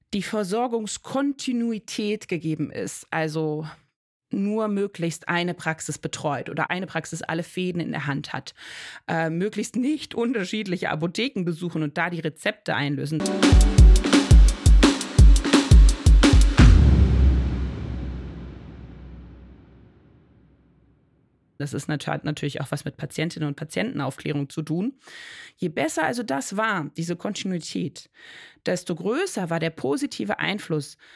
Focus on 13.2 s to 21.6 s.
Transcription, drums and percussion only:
13.26 closed hi-hat
13.43 snare, closed hi-hat
13.52 kick
13.61 closed hi-hat
13.78 kick, closed hi-hat
13.96 closed hi-hat
14.05 snare
14.13 snare, closed hi-hat
14.31 kick, closed hi-hat
14.48 closed hi-hat
14.66 kick, closed hi-hat
14.83 snare, closed hi-hat
15.01 closed hi-hat
15.19 kick, closed hi-hat
15.36 closed hi-hat
15.45 snare
15.54 snare, closed hi-hat
15.71 kick, closed hi-hat
15.89 closed hi-hat
16.06 kick, closed hi-hat
16.24 snare, closed hi-hat
16.33 kick
16.41 closed hi-hat
16.59 kick, snare, clap

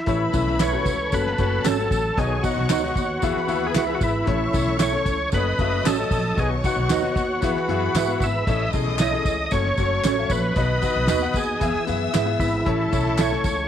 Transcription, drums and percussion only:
0.06 kick, closed hi-hat, tambourine
0.33 kick, closed hi-hat, tambourine
0.47 snare
0.59 snare, clap, closed hi-hat, tambourine
0.85 kick, closed hi-hat, tambourine
1.12 kick, closed hi-hat, tambourine
1.27 snare
1.38 kick, closed hi-hat, tambourine
1.65 snare, clap, closed hi-hat, tambourine
1.91 kick, closed hi-hat, tambourine
2.18 kick, closed hi-hat, tambourine
2.43 kick, closed hi-hat, tambourine
2.57 snare
2.69 snare, clap, closed hi-hat, tambourine
2.83 snare
2.96 kick, closed hi-hat, tambourine
3.22 kick, closed hi-hat, tambourine
3.37 snare
3.48 closed hi-hat, tambourine
3.75 snare, clap, closed hi-hat, tambourine
4.01 kick, closed hi-hat, tambourine
4.27 kick, closed hi-hat
4.53 kick, closed hi-hat, tambourine
4.67 snare
4.80 snare, clap, closed hi-hat, tambourine
4.93 snare
5.06 kick, closed hi-hat, tambourine
5.32 kick, closed hi-hat, tambourine
5.59 kick, closed hi-hat, tambourine
5.85 snare, clap, closed hi-hat, tambourine
6.11 kick, open hi-hat, tambourine
6.38 kick, closed hi-hat, tambourine
6.64 kick, closed hi-hat, tambourine
6.90 snare, clap, closed hi-hat, tambourine
7.04 snare
7.16 kick, closed hi-hat, tambourine
7.42 kick, closed hi-hat, tambourine
7.57 snare
7.69 closed hi-hat
7.95 snare, clap, closed hi-hat, tambourine
8.20 kick, closed hi-hat, tambourine
8.47 kick, closed hi-hat, tambourine
8.73 kick, closed hi-hat, tambourine
8.88 snare
8.99 snare, clap, closed hi-hat, tambourine
9.14 snare
9.25 kick, closed hi-hat, tambourine
9.51 kick, closed hi-hat, tambourine
9.65 snare
9.77 kick, closed hi-hat, tambourine
10.04 snare, clap, closed hi-hat, tambourine
10.30 kick, closed hi-hat, tambourine
10.56 kick, closed hi-hat, tambourine
10.82 kick, closed hi-hat, tambourine
10.95 snare
11.07 snare, clap, closed hi-hat, tambourine
11.22 snare
11.33 kick, closed hi-hat, tambourine
11.61 kick, closed hi-hat, tambourine
11.75 snare
11.87 closed hi-hat, tambourine
12.14 snare, clap, closed hi-hat, tambourine
12.40 kick, open hi-hat, tambourine
12.66 kick, closed hi-hat
12.92 kick, closed hi-hat, tambourine
13.06 snare
13.18 snare, clap, closed hi-hat, tambourine
13.32 snare
13.44 kick, closed hi-hat, tambourine

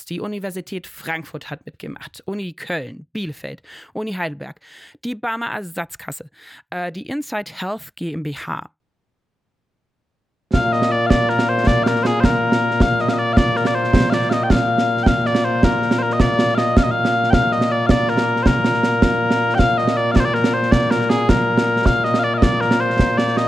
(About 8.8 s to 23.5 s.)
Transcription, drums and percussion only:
10.53 concert bass drum, snare
10.73 snare
10.82 snare
11.10 concert bass drum, snare
11.29 snare
11.39 snare
11.58 snare
11.67 concert bass drum, snare
11.86 snare
11.96 snare
12.05 snare
12.24 concert bass drum, snare
12.52 snare
12.71 snare
12.80 concert bass drum, snare
12.99 snare
13.08 snare
13.37 concert bass drum, snare
13.56 snare
13.65 snare
13.84 snare
13.93 concert bass drum, snare
14.12 snare
14.22 snare
14.31 snare
14.50 concert bass drum, snare
14.78 snare
14.97 snare
15.06 concert bass drum, snare
15.25 snare
15.35 snare
15.63 concert bass drum, snare
15.82 snare
15.91 snare
16.10 snare
16.20 concert bass drum, snare
16.39 snare
16.48 snare
16.58 snare
16.77 concert bass drum, snare
17.05 snare
17.24 snare
17.33 concert bass drum, snare
17.52 snare
17.61 snare
17.89 concert bass drum, snare
18.08 snare
18.18 snare
18.36 snare
18.46 concert bass drum, snare
18.64 snare
18.74 snare
18.83 snare
19.02 concert bass drum, snare
19.31 snare
19.50 snare
19.59 concert bass drum, snare
19.78 snare
19.88 snare
20.16 concert bass drum, snare
20.35 snare
20.44 snare
20.63 snare
20.72 concert bass drum, snare
20.91 snare
21.01 snare
21.10 snare
21.29 concert bass drum, snare
21.58 snare
21.76 snare
21.86 concert bass drum, snare
22.05 snare
22.14 snare
22.42 concert bass drum, snare
22.61 snare
22.71 snare
22.90 snare
22.99 concert bass drum, snare
23.18 snare
23.28 snare
23.37 snare

